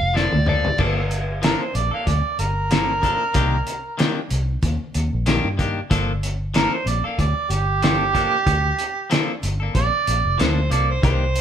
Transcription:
Already playing: F5
0.01 F1
0.14 F3 A#3 D4 A4 D5, snare
0.33 D2, high tom
0.46 F3 A#3 D4 A4 D5, mid tom
0.65 floor tom
0.78 G1 F3 A#3 D4 A4, kick, crash
1.11 closed hi-hat
1.42 F3 A#3 D4 A4 A#4, snare, closed hi-hat
1.63 C5
1.75 A#1 D5, closed hi-hat
1.91 A#3 D4 A4 F5
2.07 D2 D5, kick, closed hi-hat
2.39 G1 A#4, closed hi-hat
2.71 F3 A#3 D4 A4, snare, closed hi-hat
3.02 F3 A#3 D4 A4, kick, closed hi-hat
3.34 C2 D#3 A#3 D4 G4, kick, closed hi-hat
3.67 closed hi-hat
3.98 D#3 A#3 D4 G4, snare, closed hi-hat
4.30 C2, closed hi-hat
4.63 D#2, kick, closed hi-hat
4.94 D#2, closed hi-hat
5.13 A#1
5.26 D#3 A#3 D4 G4, snare, closed hi-hat
5.44 G2
5.58 D#3 A#3 D4 G4, kick, closed hi-hat
5.90 G1 F3 A#3 D4 A4, kick, closed hi-hat
6.23 closed hi-hat
6.54 F3 A#3 D4 A4 A#4, snare, closed hi-hat
6.74 C5
6.86 A#1 D5, closed hi-hat
7.04 A#3 D4 A4 F5
7.18 D2 D5, kick, closed hi-hat
7.50 G1 G4, closed hi-hat
7.82 F3 A#3 D4 A4, snare, closed hi-hat
8.13 F3 A#3 D4 A4, kick, closed hi-hat
8.46 D2, kick, closed hi-hat
8.79 closed hi-hat
9.10 F3 A#3 D4 A4, snare, closed hi-hat
9.43 G1, closed hi-hat
9.60 A#3 D4 A4
9.75 A#1 D5, kick, closed hi-hat
10.07 A#1, closed hi-hat
10.25 F1
10.38 D2 F3 A#3 D4 A4 C5, snare, closed hi-hat
10.70 C2 F3 A#3 D4 A4 D5, closed hi-hat
10.90 C5
11.02 C2 D#3 A#3 D4 G4 C5, kick, closed hi-hat
11.35 closed hi-hat

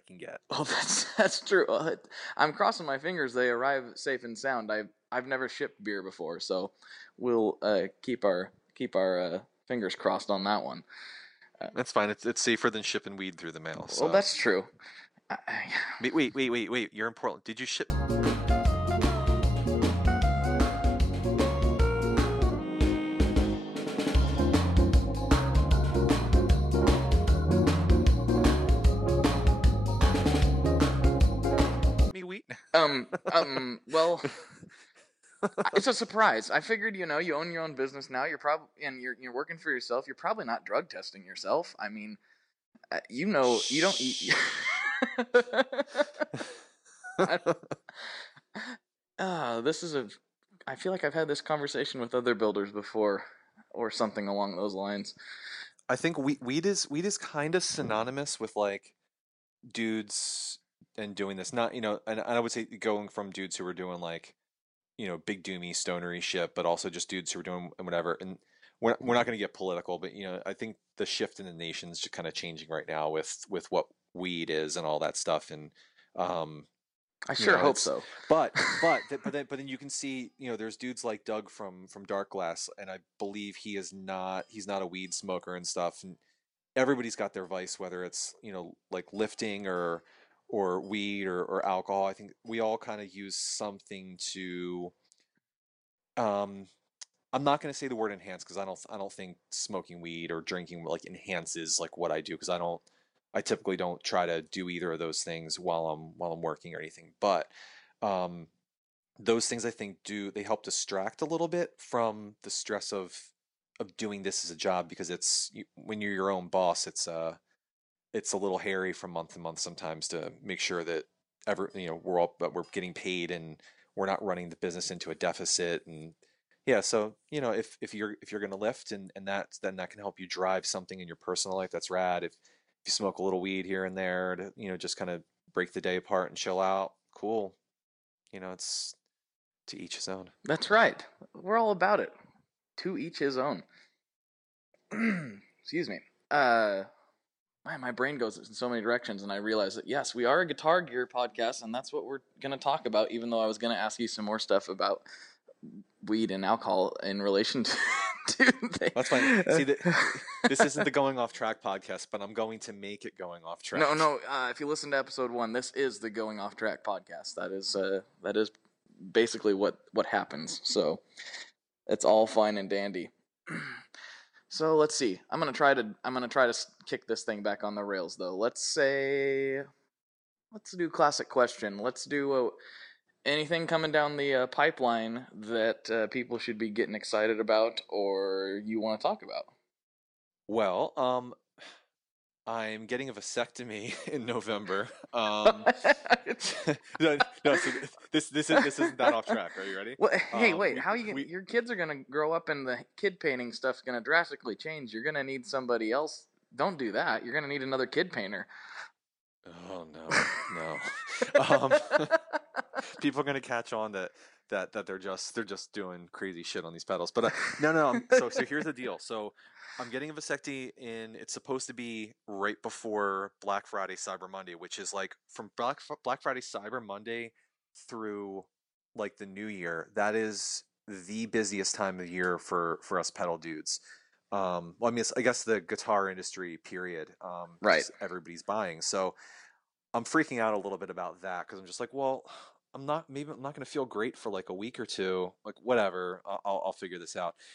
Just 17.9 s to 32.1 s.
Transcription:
Already playing: C#2 C#3 A#3 C#4 F4 G#4 F5
17.90 G#3 A#3 C#4
18.08 A#1 A#3 F4 G#4 C#5, closed hi-hat, tambourine
18.18 A#3 F4 G#4 C5
18.24 G#1, snare, clap, closed hi-hat, tambourine
18.47 A#3 F4 G#4 C#5 F5, kick, closed hi-hat, tambourine
18.63 F1 F#3 A3 D#4 F#4 D#5, kick, closed hi-hat, tambourine
18.87 A3 F4 F#4 D#5 F5, closed hi-hat, tambourine
18.97 A3 F4 F#4 A4
19.02 C2, kick, snare, clap, closed hi-hat, tambourine
19.06 D#5
19.26 B1 A3 F4 F#4 D#5, kick, snare, closed hi-hat, tambourine
19.42 A#1 A#2 G#3 A#3 C#4 F4 G#4, kick, closed hi-hat, tambourine
19.55 snare
19.66 D#2 A#3 F4 G#4 C#5, closed hi-hat, tambourine
19.74 A#3 F4 G#4 A#4
19.82 F2, snare, clap, closed hi-hat, tambourine
20.05 A#3 F4 G#4 C5 F#5, kick, closed hi-hat, tambourine
20.20 C#2 C#3 B3 F5, kick, closed hi-hat, tambourine
20.44 B3 F4 G#4 C#5 F#5, closed hi-hat, tambourine
20.53 B3 F4 G#4 C#5
20.60 G#1 F5, kick, snare, clap, closed hi-hat, tambourine
20.84 G1 B3 F4 G#4 C#5, kick, snare, closed hi-hat, tambourine
20.99 F#1 F#3 A#3 F#4 F5, kick, closed hi-hat, tambourine
21.13 snare
21.23 A#1 A#3 F4 F#4 C#5, closed hi-hat, tambourine
21.32 A#3 F4 F#4 G#4
21.39 C#2 C#5, snare, clap, closed hi-hat, tambourine
21.62 A#3 F4 F#4 D#5, kick, closed hi-hat, tambourine
21.79 A#1 A#4, kick, closed hi-hat, tambourine
22.02 A#3 F4 F#4 G#4, closed hi-hat, tambourine
22.12 A#3 F4 F#4 G#4
22.18 A#1 G#4, kick, snare, clap, closed hi-hat, tambourine
22.41 A1 A#3 F4 F#4 D#5, kick, closed hi-hat, tambourine
22.51 D4
22.57 D#3 G#3 C4 D#4
22.81 G#1 G#3 D#4 F#4 C5, kick, snare, crash
23.19 G#1 G#3 D#4 F#4 C5, kick, snare
23.36 G#1 G#3 D#4 F#4 C5, kick, snare, crash
23.76 snare
23.87 snare
23.98 snare
24.07 snare
24.14 C#2 C#3 D#3 C4 C#4 F4, kick, crash, tambourine
24.27 snare
24.38 D#2 G#3 C#4 D#4 F4 C5, closed hi-hat, tambourine
24.54 F2, snare, clap, closed hi-hat, tambourine
24.77 G#3 C#4 D#4 F4 C5, kick, closed hi-hat, tambourine
24.93 G#1, kick, closed hi-hat, tambourine
25.15 C5 G#5, closed hi-hat, tambourine
25.31 C2 C#5 A#5, kick, snare, clap, closed hi-hat, tambourine
25.55 D2 D#5 C6, kick, snare, closed hi-hat, tambourine
25.71 C#2 C#3 G#3 A#3 F4 F#4, kick, closed hi-hat, tambourine
25.83 snare
25.94 C2 G#3 C#4 F4 F#4 A#4, closed hi-hat, tambourine
26.10 A#1, snare, clap, closed hi-hat, tambourine
26.33 G#1 G#3 C#4 F4 F#4 C5, kick, closed hi-hat, tambourine
26.49 C#2, kick, closed hi-hat, tambourine
26.71 G#3 C#4 F4 F#4 A#4, closed hi-hat, tambourine
26.81 G#3 C#4 F4 F#4 A#4
26.87 C2 A#5, kick, snare, clap, closed hi-hat, tambourine
27.11 E2 G#4 F5, kick, snare, closed hi-hat, tambourine
27.27 D#2 D#3 C#4 F4 F#4, kick, closed hi-hat, tambourine
27.50 F#2 A#3 D#4 F4 F#4 C#5, closed hi-hat, tambourine
27.66 F2, snare, clap, closed hi-hat, tambourine
27.90 A#3 D#4 F4 F#4 C5, kick, closed hi-hat, tambourine
28.06 A#1, kick, closed hi-hat, tambourine
28.28 A#3 D#4 F4 F#4 C5, closed hi-hat, tambourine
28.36 A#3 D#4 F4 F#4 C#5
28.45 C#2 F#4, kick, snare, clap, closed hi-hat, tambourine
28.68 A1 G#4 F5, kick, closed hi-hat, tambourine
28.84 G#1 G#2 F3 G#3 G#4, kick, closed hi-hat, tambourine
29.06 C2 F4 G#4 C#5, closed hi-hat, tambourine
29.24 A#1 G#4 F5, snare, clap, closed hi-hat, tambourine
29.47 C5 G#5, kick, closed hi-hat, tambourine
29.64 G#1 G#2 F#3 A#3 C4, kick, closed hi-hat, tambourine
29.86 A#5, closed hi-hat, tambourine
30.02 F#1 C5 G#5, kick, snare, clap, tambourine
30.14 snare
30.25 D2 A#4 F#5, snare, tambourine
30.34 snare
30.41 C#2 C#3 D#3 C#4 F4, kick, closed hi-hat, tambourine
30.64 D#2 C#4 F4 G#4 C5 D#5, closed hi-hat, tambourine
30.81 C2, snare, clap, closed hi-hat, tambourine
31.04 C#4 F4 G#4 C5 F5, kick, closed hi-hat, tambourine
31.20 G#1, kick, closed hi-hat, tambourine
31.43 C#4 F4 G#4 C5 F5, closed hi-hat, tambourine
31.51 C#4 F4 G#4 C5 D#5
31.58 A#1 C5 G#5, kick, snare, clap, closed hi-hat, tambourine
31.83 A1 D#5, kick, closed hi-hat, tambourine
31.98 G#1 G#2 F#3 A#3 G#4, kick, closed hi-hat, tambourine

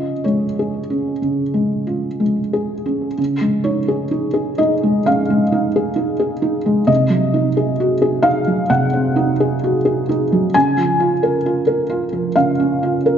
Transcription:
Already playing: C#3 C#4 F4 D#5
0.24 G#3 C#5
0.59 G#4
0.90 C#4
1.22 C#3
1.54 G#3
1.87 F4
2.20 G#3
2.53 G#4
2.86 C#4
3.18 C#3
3.41 G#3
3.64 D#4 C#5
3.88 G#4
4.11 D#4
4.34 G#4
4.58 D#4 D#5
4.83 G#3
5.06 C#4 F5
5.30 G#3
5.52 D#4
5.76 G#4
5.96 D#4
6.19 G#4
6.42 D#4
6.66 G#3
6.87 C3 D#5
7.10 F#3
7.34 D#4
7.57 G#4
7.80 F#4
8.02 G#4
8.22 D#4 F5
8.47 F#3
8.70 C3 F#5
8.93 C4
9.16 D#4
9.40 G#4
9.64 F#4
9.85 G#4
10.09 D#4
10.32 F#3
10.54 C#3 G#5
10.77 F3
11.00 F4
11.23 A#4
11.46 F4
11.67 A#4
11.90 F4
12.13 F3
12.36 C#3 F5
12.60 C#4
12.83 F4
13.06 A#4

